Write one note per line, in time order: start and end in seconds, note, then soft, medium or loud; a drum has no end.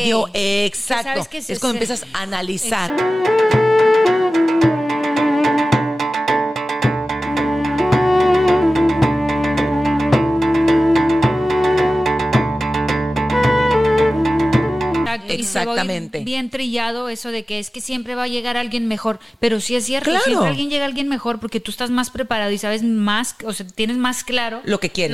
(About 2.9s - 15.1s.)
2.97 3.21 B2 medium
2.97 3.21 F#3 medium
2.97 3.28 F#4 loud
2.97 frame drum soft
3.25 3.37 B2 medium
3.25 3.37 F#3 medium
3.25 3.52 A4 loud
3.25 frame drum soft
3.38 3.50 B2 medium
3.38 3.50 F#3 medium
3.51 3.74 B2 medium
3.51 3.74 F#3 loud
3.51 4.07 A4 loud
3.51 frame drum medium
3.79 3.91 B2 medium
3.79 3.91 F#3 medium
3.79 frame drum soft
3.94 4.05 B2 medium
3.94 4.05 F#3 medium
4.05 4.29 B2 medium
4.05 4.30 F#3 loud
4.05 4.32 F#4 loud
4.05 frame drum soft
4.33 4.46 B2 medium
4.33 4.46 F#3 medium
4.33 4.62 E4 medium
4.33 frame drum soft
4.48 4.60 B2 medium
4.48 4.60 F#3 medium
4.60 4.84 D3 medium
4.60 4.84 A3 loud
4.60 6.54 D4 medium
4.60 frame drum medium
4.89 5.01 D3 medium
4.89 5.01 A3 medium
4.89 frame drum soft
5.03 5.15 D3 medium
5.03 5.15 A3 medium
5.16 5.39 D3 medium
5.16 5.40 A3 loud
5.16 frame drum medium
5.44 5.56 D3 medium
5.44 5.56 A3 medium
5.44 frame drum medium
5.58 5.70 D3 medium
5.58 5.70 A3 medium
5.72 5.95 D3 loud
5.72 5.95 A3 loud
5.72 frame drum medium
5.99 6.11 D3 medium
5.99 6.11 A3 medium
5.99 frame drum soft
6.14 6.25 D3 medium
6.14 6.25 A3 medium
6.28 6.50 D3 loud
6.28 6.50 A3 loud
6.28 frame drum medium
6.56 6.67 D3 medium
6.56 6.67 A3 medium
6.56 frame drum soft
6.69 6.80 D3 medium
6.69 6.80 A3 medium
6.82 11.22 D2 medium
6.82 7.05 D3 loud
6.82 7.05 A3 loud
6.82 frame drum medium
7.09 7.21 D3 medium
7.09 7.21 A3 medium
7.09 frame drum soft
7.22 7.34 D3 medium
7.22 7.34 A3 medium
7.22 7.81 D4 medium
7.37 7.59 D3 medium
7.37 7.60 A3 medium
7.37 frame drum medium
7.64 7.76 D3 medium
7.64 7.76 A3 medium
7.78 7.90 D3 medium
7.78 7.90 A3 medium
7.78 8.63 F#4 loud
7.78 frame drum soft
7.92 8.15 D3 medium
7.92 8.15 A3 medium
7.92 frame drum medium
8.20 8.32 D3 medium
8.20 8.31 A3 medium
8.34 8.45 D3 medium
8.34 8.45 A3 medium
8.34 frame drum soft
8.48 8.70 D3 medium
8.48 8.70 A3 medium
8.48 frame drum medium
8.62 8.95 E4 medium
8.75 8.87 D3 medium
8.75 8.87 A3 medium
8.75 frame drum medium
8.89 9.00 D3 medium
8.89 9.01 A3 medium
8.96 9.04 E4 medium
9.02 9.25 D3 medium
9.02 9.25 A3 medium
9.02 9.70 D4 medium
9.02 frame drum medium
9.29 9.41 D3 medium
9.29 9.41 A3 medium
9.44 9.55 D3 medium
9.44 9.55 A3 medium
9.57 9.80 D3 medium
9.57 9.80 A3 medium
9.57 frame drum medium
9.70 10.15 D4 medium
9.85 9.96 D3 medium
9.85 9.97 A3 medium
10.00 10.11 D3 medium
10.00 10.11 A3 medium
10.12 10.35 D3 medium
10.12 10.35 A3 loud
10.12 11.28 E4 medium
10.12 frame drum medium
10.42 10.52 D3 medium
10.42 10.52 A3 medium
10.54 10.66 D3 medium
10.54 10.66 A3 medium
10.54 frame drum soft
10.68 10.90 D3 medium
10.68 10.90 A3 loud
10.68 frame drum medium
10.95 11.07 D3 medium
10.95 11.07 A3 medium
10.95 frame drum medium
11.09 11.21 D3 medium
11.09 11.21 A3 medium
11.22 15.06 D2 medium
11.22 11.45 D3 medium
11.22 11.45 A3 medium
11.22 frame drum medium
11.26 12.38 F#4 medium
11.50 11.61 D3 medium
11.50 11.62 A3 medium
11.50 frame drum soft
11.64 11.75 D3 medium
11.64 11.76 A3 medium
11.77 12.00 D3 medium
11.77 12.00 A3 medium
11.77 frame drum medium
12.06 12.17 D3 medium
12.06 12.17 A3 medium
12.19 12.31 D3 medium
12.19 12.31 A3 medium
12.19 frame drum soft
12.33 12.55 D3 loud
12.33 12.55 A3 loud
12.33 frame drum medium
12.61 12.72 D3 medium
12.61 12.72 A3 medium
12.74 12.85 D3 medium
12.74 12.85 A3 medium
12.74 frame drum soft
12.88 13.11 D3 loud
12.88 13.11 A3 loud
12.88 frame drum medium
13.16 13.27 D3 medium
13.16 13.27 A3 medium
13.16 frame drum medium
13.30 13.41 D3 medium
13.30 13.41 A3 medium
13.30 13.75 B4 medium
13.43 13.65 D3 medium
13.43 13.66 A3 loud
13.43 frame drum medium
13.71 13.82 D3 medium
13.71 13.82 A3 medium
13.71 14.14 A4 loud
13.84 13.96 D3 medium
13.84 13.96 A3 medium
13.98 14.20 D3 medium
13.98 14.20 A3 medium
13.98 frame drum medium
14.14 14.64 E4 medium
14.25 14.37 D3 medium
14.25 14.37 A3 medium
14.39 14.51 D3 medium
14.39 14.51 A3 medium
14.39 frame drum soft
14.53 14.75 D3 medium
14.53 14.75 A3 medium
14.53 frame drum medium
14.62 14.70 A4 medium
14.68 14.92 F#4 medium
14.81 14.92 D3 medium
14.81 14.92 A3 medium
14.91 15.06 D3 medium
14.91 15.06 A3 medium
14.91 15.04 E4 medium
14.95 frame drum soft
15.02 15.06 D4 medium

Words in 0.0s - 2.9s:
falló? Que Exacto. sabes que se- es cuando se- empiezas a analizar.